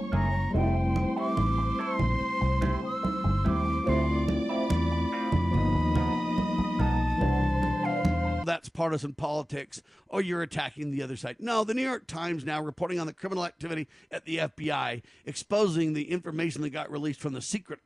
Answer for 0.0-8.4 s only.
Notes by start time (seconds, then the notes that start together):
Already playing: G#3 A#3 C#4 E4 C#5 C#6
0.12 F#1 A#3 E4 G#4 A#5, high conga
0.33 muted clean electric guitar stroke
0.51 F1 G3 A3 C5 C6
0.55 C4 E4 G4 G5
0.75 muted clean electric guitar stroke
0.96 muted clean electric guitar stroke, muted conga
1.16 A3 E4 G4 D6
1.37 A1, muted clean electric guitar stroke, high conga
1.58 muted clean electric guitar stroke
1.79 A3 E4 A4 C6
1.99 A#1, muted clean electric guitar stroke, low conga
2.41 C2, muted clean electric guitar stroke
2.61 A3 E4 G4, muted conga, low conga
2.82 E6, muted clean electric guitar stroke
3.03 muted clean electric guitar stroke, high conga
3.24 G1, muted clean electric guitar stroke, high conga
3.44 D#2 G3 A3 C4 E4 G4, high conga
3.48 D6
3.65 muted clean electric guitar stroke
3.84 D2 F3 A3 C4 E4 F4 D5 D6, muted conga
3.89 E4 C6
4.28 muted clean electric guitar stroke, muted conga
4.49 F3 C4 E4 B5
4.70 E2, muted clean electric guitar stroke, high conga
4.92 muted clean electric guitar stroke
5.12 F3 C4 F4
5.32 F2, muted clean electric guitar stroke, low conga
5.51 G1 F3 A#3 B3 D#5 D#6, low conga
5.57 D#4
5.75 D#2, muted clean electric guitar stroke
5.95 F3 B3 D#4, muted conga, low conga
6.17 muted clean electric guitar stroke
6.38 muted clean electric guitar stroke, high conga
6.58 muted clean electric guitar stroke, muted fingered electric bass stroke, high conga
6.79 B1 F3 B3 D#4 A5, high conga
7.00 muted clean electric guitar stroke
7.18 C2 B2 E3 G3 B3 C5 C6, muted conga
7.22 D4
7.62 muted clean electric guitar stroke, muted conga
7.83 E3 B3 D4 F5
8.04 E2, muted clean electric guitar stroke, high conga
8.25 muted clean electric guitar stroke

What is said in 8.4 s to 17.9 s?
that's partisan politics, or you're attacking the other side. No, the New York Times now reporting on the criminal activity at the FBI, exposing the information that got released from the secret